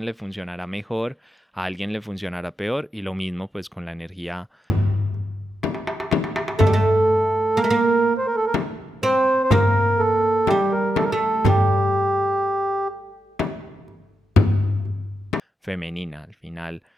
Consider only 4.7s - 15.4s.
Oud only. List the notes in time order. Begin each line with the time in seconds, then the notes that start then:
6.59 A3
6.67 G3
6.73 A3
7.57 A#3
7.64 A3
7.70 A#3
9.03 C4
9.52 A#3
10.51 G3
11.12 A3
11.46 G3